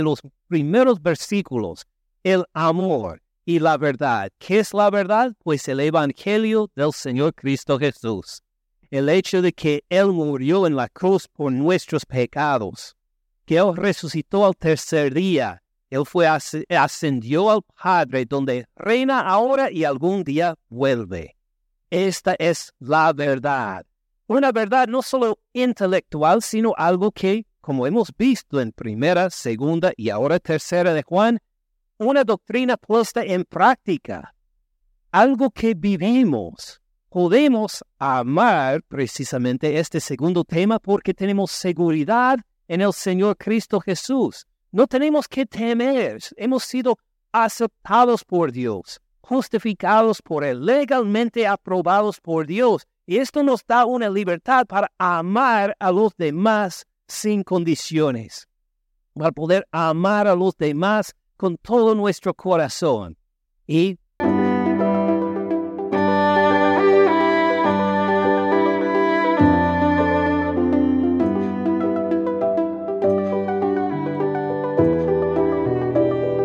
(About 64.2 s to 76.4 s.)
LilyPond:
<<
  \new Staff \with { instrumentName = "Felt piano" } { \time 3/4 \key g \mixolydian \tempo 4 = 103 << { r2. | r2. | r2. | r2. |
r2 e''4 | \key g \major d''2. | b'4 g'4 d''4 | } \\ { g,4 <e' g' b'>2 | g,4 <d' g' b'>2 | g,4 <d' g' b'>2 | f,4 <d' a' c''>2 |
g,4 <e' g' b'>2 | g,8 g'8 d'8 d8 g'8 b'8 | e,8 g'8 d'8 b,8 g'8 b'8 | } >> }
  \new Staff \with { instrumentName = "Synth pluck" } { \time 3/4 \key g \mixolydian e'16 g'16 r16 e'16 e''16 e''16 e'16 b'16 g'16 e'16 r16 g'16 | g'16 b'16 r16 g'16 g''16 g''16 g'16 d''16 b'16 g'16 r16 b'16 | g'16 b'16 r16 g'16 g''16 g''16 g'16 d''16 b'16 g'16 r16 b'16 | d'16 f'16 r16 d'16 c''16 c''16 d'16 a'16 f'16 d'16 r16 f'16 |
e'16 g'16 r16 e'16 e''16 e''16 e'16 b'16 g'16 e'16 r16 g'16 | \key g \major g'16 d''16 b'16 fis''16 g'16 fis''16 r16 b'16 g'16 fis''16 r16 b'16 | e'16 b'16 g'16 d''16 e'16 d''16 r16 g'16 e'16 d''16 r16 g'16 | }
  \new Staff \with { instrumentName = "Cello" } { \time 3/4 \key g \mixolydian b4 g4 r4 | d'4. g'8 e'4 | d'4. e'8 e'4 | d'2 c'4 |
b2 r4 | \key g \major g'4 fis'8 e'8 d'4 | e'8 d'8 e'8 fis'8 g'4 | }
>>